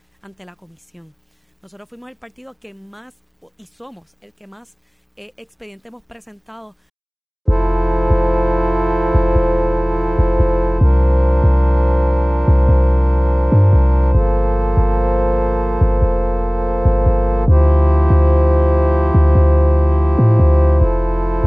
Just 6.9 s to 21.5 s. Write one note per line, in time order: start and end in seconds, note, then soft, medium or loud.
7.48 8.08 F1 loud
7.48 17.44 F3 medium
7.48 10.78 E4 medium
7.48 10.78 A4 medium
7.48 17.44 C5 medium
8.10 9.11 F1 loud
9.15 9.35 F1 loud
9.35 10.15 E1 loud
10.19 10.39 F1 loud
10.40 10.80 F1 loud
10.81 11.41 C2 loud
10.81 14.11 D4 medium
10.81 14.11 A#4 medium
11.44 12.44 C2 medium
12.48 12.68 C2 loud
12.69 13.49 C2 loud
13.52 13.72 G2 loud
13.73 14.13 C2 loud
14.15 14.75 G1 loud
14.15 17.45 A#3 medium
14.15 17.45 A4 medium
14.77 15.77 G1 loud
15.81 16.01 G1 loud
16.02 16.82 F1 loud
16.85 17.05 G1 loud
17.06 17.46 G1 loud
17.48 18.08 D2 loud
17.48 21.46 F3 medium
17.48 21.46 E4 medium
17.48 20.78 G4 medium
17.48 21.46 C5 medium
18.10 19.11 D2 medium
19.15 19.35 D2 loud
19.35 20.15 D2 loud
20.19 20.39 A2 loud
20.39 20.79 D2 loud
20.81 21.41 F1 loud
20.81 21.46 A4 medium